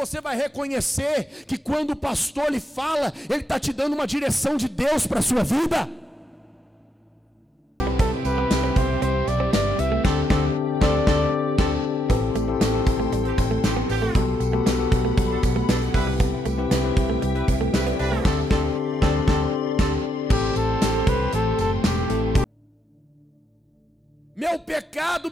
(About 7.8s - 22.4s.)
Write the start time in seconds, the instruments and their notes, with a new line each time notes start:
Already playing: fingered electric bass C2, tine electric piano C3 C4 E4 G4 B4, horn section E3 C4 G4, overdriven electric guitar G3 C4, ambient pad G4 E5 G5
7.87 clean electric guitar G3
7.98 overdriven electric guitar C3 G3 C4, clean electric guitar C4, flugelhorn A4, kick, closed hi-hat, tambourine
8.25 fingered electric bass C2, flugelhorn B4, muted clean electric guitar stroke, closed hi-hat, tambourine
8.38 clean electric guitar B3
8.50 fingered electric bass C2, muted clean electric guitar stroke, snare, closed hi-hat, tambourine
8.64 clean electric guitar C4
8.76 fingered electric bass C2, clean electric guitar B3, flugelhorn C5, kick, closed hi-hat
9.02 fingered electric bass C2, overdriven electric guitar C3 G3 C4, clean electric guitar C4, flugelhorn C5, closed hi-hat, tambourine
9.28 fingered electric bass B1, flugelhorn D5, muted clean electric guitar stroke, closed hi-hat, tambourine
9.40 clean electric guitar C4
9.53 fingered electric bass G1, clean electric guitar B3, flugelhorn D5, snare, closed hi-hat, tambourine
9.78 fingered electric bass C2, overdriven electric guitar G3 C4, tine electric piano C4 E4 G4 B4, flugelhorn E5, muted clean electric guitar stroke, closed hi-hat, tambourine
9.92 clean electric guitar A3
10.04 fingered electric bass D2, overdriven electric guitar D3 A3 D4, tine electric piano D3 C4 D4 G4 A4, horn section D3 C4 A4, ambient pad G4 D5, flugelhorn G4, kick, snare, crash
10.29 fingered electric bass D2, overdriven electric guitar D3 A3 D4, horn section D3 C4 A4, tine electric piano D3 C4 D4 G4 A4, kick, snare
10.81 fingered electric bass D2, overdriven electric guitar D3 A3 D4, horn section D3 C4 A4, tine electric piano D3 C4 D4 G4 A4, flugelhorn D5, kick, snare
11.07 fingered electric bass D2, overdriven electric guitar D3 A3 D4, horn section D3 C4 A4, tine electric piano C4 D4 G4 A4, kick, snare
11.58 fingered electric bass D2, horn section D3 C4 A4, overdriven electric guitar A3 D4, tine electric piano C4 D4 G4 A4, kick, snare, crash
12.09 fingered electric bass A1, tine electric piano A2 C4 E4 G4 A4, clean electric guitar B3, ambient pad A4 G5 C6, kick, closed hi-hat, tambourine
12.35 fingered electric bass A1, clean electric guitar A3, closed hi-hat, tambourine
12.48 tine electric piano C4 E4 G4 A4, muted clean electric guitar stroke
12.60 fingered electric bass A1, clean electric guitar B3, snare, closed hi-hat, tambourine
12.73 tine electric piano C4 E4 G4 A4
12.86 fingered electric bass A1, muted clean electric guitar stroke, kick, closed hi-hat, tambourine
13.00 clean electric guitar A3
13.12 fingered electric bass A1, clean electric guitar G3, closed hi-hat, tambourine
13.25 horn section E3 C4 G4, muted clean electric guitar stroke, closed hi-hat
13.38 fingered electric bass A1, kick, closed hi-hat, tambourine
13.51 clean electric guitar A3
13.63 fingered electric bass A1, horn section E3 C4 G4, snare, closed hi-hat, tambourine
13.77 clean electric guitar B3
13.89 fingered electric bass A1, horn section D3 B3 G4, muted clean electric guitar stroke, open hi-hat, tambourine
14.02 clean electric guitar A3
14.14 fingered electric bass B1, tine electric piano B2 B3 F#4 G4 A4, clean electric guitar G3, ambient pad F#5 B5, kick, closed hi-hat, tambourine
14.40 fingered electric bass B1, muted clean electric guitar stroke, closed hi-hat, tambourine
14.53 clean electric guitar A3, tine electric piano B3 F#4 G4 A4
14.66 fingered electric bass B1, clean electric guitar B3, snare, closed hi-hat, tambourine
14.79 tine electric piano B3 F#4 G4 A4
14.92 fingered electric bass B1, muted clean electric guitar stroke, kick, closed hi-hat, tambourine
15.05 clean electric guitar A3
15.17 fingered electric bass B1, clean electric guitar G3, kick, closed hi-hat, tambourine
15.30 horn section F#3 D4 A4, muted clean electric guitar stroke
15.43 fingered electric bass B1, kick, closed hi-hat, tambourine
15.56 clean electric guitar A3
15.69 fingered electric bass B1, horn section F#3 D4 A4, clean electric guitar B3, snare, closed hi-hat, tambourine
15.82 closed hi-hat
15.94 fingered electric bass C2, tine electric piano C3 C4 E4 G4 B4, horn section G3 E4 B4, ambient pad G4 E5 G5, muted clean electric guitar stroke, kick, open hi-hat, tambourine
16.07 clean electric guitar G3
16.20 clean electric guitar B3, kick, closed hi-hat, tambourine
16.45 fingered electric bass C2, clean electric guitar A3, closed hi-hat, tambourine
16.58 tine electric piano C4 E4 G4 B4, muted clean electric guitar stroke
16.71 fingered electric bass C2, clean electric guitar B3, snare, closed hi-hat, tambourine
16.84 tine electric piano C4 E4 G4 B4
16.97 fingered electric bass C2, muted clean electric guitar stroke, kick, closed hi-hat
17.10 clean electric guitar A3
17.22 fingered electric bass C2, clean electric guitar G3, closed hi-hat, tambourine
17.35 horn section G3 E4 B4, muted clean electric guitar stroke, closed hi-hat
17.48 fingered electric bass C2, kick, closed hi-hat, tambourine
17.61 clean electric guitar A3
17.74 fingered electric bass C2, horn section G3 E4 B4, tine electric piano A4 C5, snare, closed hi-hat, tambourine
17.87 clean electric guitar B3, tine electric piano B4 D5, closed hi-hat
17.99 fingered electric bass C2, horn section G3 D4 B4, tine electric piano C5 E5, muted clean electric guitar stroke, open hi-hat, tambourine
18.12 clean electric guitar A3, tine electric piano A4 C5
18.25 fingered electric bass D2, horn section D3 C4 A4, tine electric piano D3 C4 D4 G4 A4, ambient pad G4 D5 C6, kick, snare, crash
18.50 fingered electric bass D2, horn section D3 C4 A4, tine electric piano C4 D4 G4 A4, kick, snare
19.01 fingered electric bass D2, horn section D3 C4 A4, tine electric piano C4 D4 G4 A4, kick, snare
19.27 fingered electric bass D2, horn section D3 C4 A4, tine electric piano C4 D4 G4 A4, kick, snare
19.79 fingered electric bass D2, horn section D3 C4 A4, kick, snare, crash
20.29 fingered electric bass A1, overdriven electric guitar A2 E3 A3, tine electric piano A2 A3 C4 E4 G4 A4, horn section A3 G4 C5, flugelhorn G4, ambient pad A4 G5 C6, kick, crash, tambourine
20.56 fingered electric bass A1, flugelhorn A4, closed hi-hat, tambourine
20.81 fingered electric bass A1, snare, closed hi-hat, tambourine
21.07 fingered electric bass C2, flugelhorn B4, kick, closed hi-hat
21.32 fingered electric bass A1, overdriven electric guitar A2 E3 A3, flugelhorn A4, closed hi-hat, tambourine
21.59 fingered electric bass F#1, flugelhorn A4, closed hi-hat, tambourine
21.84 fingered electric bass E1, flugelhorn G4, snare, closed hi-hat, tambourine
22.09 fingered electric bass A1, overdriven electric guitar E3 A3, tine electric piano A3 C4 E4 G4 A4, closed hi-hat, tambourine
22.34 fingered electric bass B1, overdriven electric guitar G2 D3 G3, tine electric piano B2 B3 D4 F#4 G4 A4, horn section B3 A4 D5, flugelhorn G4, ambient pad F#5 B5, kick, closed hi-hat, tambourine